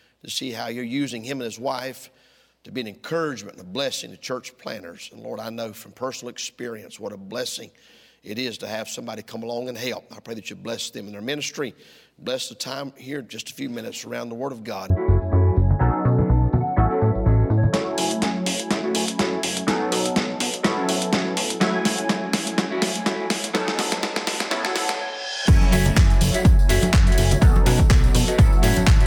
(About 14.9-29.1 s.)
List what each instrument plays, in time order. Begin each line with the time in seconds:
Already playing: analog polysynth F#3 A3 C#4 E4 G#5
14.96 clean electric guitar E4 F#4 A4, tambourine
15.08 analog synth bass F#1, tambourine
15.22 tambourine
15.31 analog synth bass F#2, clean electric guitar E4 F#4 A4, tambourine
15.45 tambourine
15.56 analog synth bass F#1, tambourine
15.70 tambourine, low conga
15.79 analog synth bass B1, analog polysynth F#3 B3 C#4 D#4 A4, clean electric guitar B3 D#4 A4, tambourine
15.94 tambourine
16.05 analog synth bass B2, tambourine
16.18 clean electric guitar B3 D#4 A4, tambourine, high conga, low conga
16.29 analog synth bass B1, tambourine
16.43 tambourine
16.53 analog synth bass B2, clean electric guitar A5, tambourine, high conga, low conga
16.61 clean electric guitar F#5
16.66 tambourine
16.76 analog synth bass A1, analog polysynth F#3 B3 C#4 E4 A4, clean electric guitar F#5, tambourine
16.90 clean electric guitar C#4 F#4 A4, tambourine
17.01 analog synth bass A2, tambourine
17.09 clean electric guitar E5
17.15 analog synth bass A1, tambourine
17.25 analog synth bass A1, clean electric guitar C#4 F#4 A4 D#5, tambourine
17.40 tambourine
17.50 analog synth bass A2, tambourine
17.58 clean electric guitar C#5
17.63 tambourine, high conga, low conga
17.73 analog synth bass F#2, analog polysynth F#3 A3 C#4 E4 G#5, clean electric guitar E4 F#4 A4, snare, closed hi-hat
17.98 analog synth bass F#1, open hi-hat
18.11 closed hi-hat
18.22 analog synth bass F#2, snare, closed hi-hat
18.46 analog synth bass F#1, muted clean electric guitar stroke, open hi-hat
18.59 muted clean electric guitar stroke, closed hi-hat
18.71 analog synth bass F#2, snare, closed hi-hat
18.84 clean electric guitar E4 F#4 A4
18.95 analog synth bass F#1, open hi-hat
19.08 analog synth bass F#2, closed hi-hat
19.18 analog synth bass F#2, clean electric guitar E4 F#4 A4, snare, closed hi-hat
19.43 analog synth bass F#1, open hi-hat
19.56 muted clean electric guitar stroke, closed hi-hat
19.67 analog synth bass B1, analog polysynth F#3 B3 C#4 D#4 A4, clean electric guitar B3 D#4 A4, snare, closed hi-hat
19.92 analog synth bass B2, open hi-hat
20.06 closed hi-hat
20.16 analog synth bass B1, snare, closed hi-hat
20.39 analog synth bass B2, muted clean electric guitar stroke, open hi-hat
20.53 muted clean electric guitar stroke, closed hi-hat
20.63 analog synth bass A1, analog polysynth F#3 B3 C#4 E4 A4, snare, closed hi-hat
20.77 clean electric guitar C#4 F#4 A4
20.89 analog synth bass A2, open hi-hat
21.02 closed hi-hat
21.12 analog synth bass A1, clean electric guitar C#4 F#4 A4, snare, closed hi-hat
21.37 analog synth bass A2, open hi-hat
21.49 muted clean electric guitar stroke, closed hi-hat
21.60 analog synth bass F#2, analog polysynth F#3 A3 C#4 E4 G#5, clean electric guitar E4 F#4 A4, snare, closed hi-hat
21.85 analog synth bass F#1, snare, open hi-hat
21.98 closed hi-hat
22.09 analog synth bass F#2, snare, closed hi-hat
22.33 analog synth bass F#1, muted clean electric guitar stroke, snare, open hi-hat
22.46 muted clean electric guitar stroke, closed hi-hat
22.58 analog synth bass F#2, snare, closed hi-hat
22.71 clean electric guitar E4 F#4 A4
22.82 analog synth bass F#1, snare, open hi-hat
22.96 closed hi-hat
23.05 analog synth bass F#2, clean electric guitar E4 F#4 A4, snare, closed hi-hat
23.30 analog synth bass F#1, snare, open hi-hat
23.43 muted clean electric guitar stroke, closed hi-hat
23.53 analog synth bass B1, analog polysynth F#3 B3 C#4 D#4 A4, clean electric guitar D#4 A4 B4, snare, closed hi-hat
23.68 snare
23.79 analog synth bass B2, snare, open hi-hat
23.92 snare, closed hi-hat
24.03 analog synth bass B1, snare, closed hi-hat
24.16 snare
24.26 analog synth bass B2, muted clean electric guitar stroke, snare, open hi-hat
24.40 snare, closed hi-hat
24.50 analog synth bass A1, analog polysynth F#3 B3 C#4 E4 A4, snare, closed hi-hat, reverse cymbal
24.64 clean electric guitar F#4 A4 C#5, snare
24.75 analog synth bass A2, clean electric guitar F#5, snare, open hi-hat
24.89 snare, closed hi-hat
25.00 clean electric guitar C#5
25.47 analog synth bass F#2, analog polysynth F#3 A3 C#4 E4 G#5, kick, closed hi-hat, crash, tambourine
25.61 tambourine, high conga
25.72 analog synth bass F#1, clean electric guitar F#4 A4 C#5 E5, open hi-hat, tambourine
25.86 closed hi-hat, tambourine, low conga
25.96 analog synth bass F#2, kick, clap, closed hi-hat, tambourine
26.10 closed hi-hat, tambourine
26.21 analog synth bass F#1, open hi-hat, tambourine, high conga
26.34 clean electric guitar F#4 A4 C#5 E5, closed hi-hat, tambourine
26.45 analog synth bass F#2, kick, closed hi-hat, tambourine
26.59 tambourine
26.69 analog synth bass F#1, clean electric guitar F#4 A4 C#5 E5, open hi-hat, tambourine
26.82 closed hi-hat, tambourine, high conga
26.93 analog synth bass F#2, kick, clap, closed hi-hat, tambourine
27.06 clean electric guitar F#4 A4 C#5 E5, closed hi-hat, tambourine
27.12 closed hi-hat
27.18 analog synth bass F#1, open hi-hat, tambourine
27.31 closed hi-hat, tambourine, low conga
27.41 analog synth bass B1, analog polysynth F#3 B3 C#4 D#4 A4, kick, closed hi-hat, tambourine
27.55 tambourine, high conga
27.65 analog synth bass B2, clean electric guitar F#4 A4 B4 D#5, open hi-hat, tambourine
27.79 kick, closed hi-hat, tambourine, low conga
27.90 analog synth bass B1, kick, clap, closed hi-hat, tambourine
28.04 closed hi-hat, tambourine
28.15 analog synth bass B2, open hi-hat, tambourine, high conga
28.27 clean electric guitar F#4 A4 B4 D#5, closed hi-hat, tambourine
28.38 analog synth bass A1, analog polysynth F#3 B3 C#4 E4 A4, kick, closed hi-hat, tambourine
28.53 tambourine
28.62 analog synth bass A2, clean electric guitar F#4 A4 C#5 E5, open hi-hat, tambourine
28.76 analog synth bass A1, closed hi-hat, tambourine, high conga
28.87 analog synth bass A1, kick, clap, closed hi-hat, tambourine
29.00 clean electric guitar F#4 A4 C#5 E5, closed hi-hat, tambourine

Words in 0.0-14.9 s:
to see how you're using him and his wife to be an encouragement and a blessing to church planters. And Lord, I know from personal experience what a blessing it is to have somebody come along and help. I pray that you bless them in their ministry. Bless the time here, just a few minutes around the Word of God.